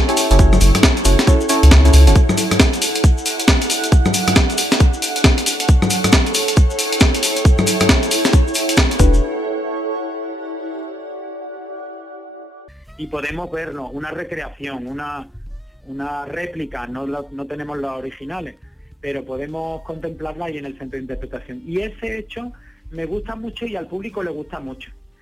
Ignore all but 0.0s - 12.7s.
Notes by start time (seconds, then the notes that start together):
Already playing: E4 A4 C#5 G5
0.09 C#4 E4 G4 A4 C#5, closed hi-hat, cabasa
0.17 open hi-hat, cabasa
0.31 F#1 C#4 E4 G4 A4 C#5, closed hi-hat, cabasa
0.39 C#4 E4 F#4 A4 C#5, kick, cabasa
0.53 cross-stick, high conga, cabasa
0.61 F#1, open hi-hat, cabasa
0.75 cross-stick, closed hi-hat, high conga, cabasa
0.83 kick, snare, cabasa
0.97 closed hi-hat, cabasa
1.04 F#1 C#4 E4 F#4 A4 C#5 F#5, open hi-hat, cabasa
1.19 snare, closed hi-hat, cabasa
1.27 C#4 E4 F#4 A4 C#5, kick, cabasa
1.41 cabasa
1.49 C#4 E4 F#4 A4 C#5, open hi-hat, cabasa
1.63 C#2, closed hi-hat, cabasa
1.71 kick, snare, cabasa
1.85 C#4 E4 F#4 A4 C#5, closed hi-hat, cabasa
1.93 C#2, open hi-hat, cabasa
2.07 F#1 C#4 E4 F#4 A4 C#5, closed hi-hat, cabasa
2.15 kick, cabasa
2.29 G4, cross-stick, high conga, cabasa
2.38 open hi-hat, cabasa
2.51 cross-stick, closed hi-hat, high conga, cabasa
2.60 kick, snare, cabasa
2.73 closed hi-hat, cabasa
2.82 open hi-hat, cabasa
2.95 closed hi-hat, cabasa
3.04 kick, cabasa
3.18 cabasa
3.26 open hi-hat, cabasa
3.40 closed hi-hat, cabasa
3.48 kick, snare, cabasa
3.62 closed hi-hat, cabasa
3.70 D4, open hi-hat, cabasa
3.84 closed hi-hat, cabasa
3.92 A4, kick, cabasa
4.05 cross-stick, high conga, cabasa
4.14 open hi-hat, cabasa
4.24 C#5, cross-stick, closed hi-hat, high conga, cabasa
4.36 kick, snare, cabasa
4.50 closed hi-hat, cabasa
4.58 open hi-hat, cabasa
4.72 snare, closed hi-hat, cabasa
4.80 kick, cabasa
4.93 cabasa
5.02 open hi-hat, cabasa
5.16 closed hi-hat, cabasa
5.24 kick, snare, cabasa
5.38 closed hi-hat, cabasa
5.46 E4, open hi-hat, cabasa
5.60 closed hi-hat, cabasa
5.68 kick, cabasa
5.82 cross-stick, high conga, cabasa
5.90 G5, open hi-hat, cabasa
6.04 cross-stick, closed hi-hat, high conga, cabasa
6.12 kick, snare, cabasa
6.26 closed hi-hat, cabasa
6.34 open hi-hat, cabasa
6.48 closed hi-hat, cabasa
6.57 kick, cabasa
6.70 cabasa
6.79 open hi-hat, cabasa
6.93 closed hi-hat, cabasa
7.00 kick, snare, cabasa
7.15 closed hi-hat, cabasa
7.23 open hi-hat, cabasa
7.36 closed hi-hat, cabasa
7.45 kick, cabasa
7.58 cross-stick, high conga, cabasa
7.67 open hi-hat, cabasa
7.80 cross-stick, closed hi-hat, high conga, cabasa
7.89 F#5, kick, snare, cabasa
8.03 closed hi-hat, cabasa
8.11 open hi-hat, cabasa
8.25 snare, closed hi-hat, cabasa
8.33 kick, cabasa
8.48 cabasa
8.54 open hi-hat, cabasa
8.69 closed hi-hat, cabasa
8.77 kick, snare, cabasa
8.91 closed hi-hat, cabasa
8.99 E1 D4 E4 F#4 G4 B4, kick, cabasa
9.08 G4
9.14 cabasa
9.37 D5
9.42 F#5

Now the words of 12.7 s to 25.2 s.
y podemos verlo, una recreación, una, una réplica, no, no tenemos las originales, pero podemos contemplarla ahí en el centro de interpretación. Y ese hecho me gusta mucho y al público le gusta mucho.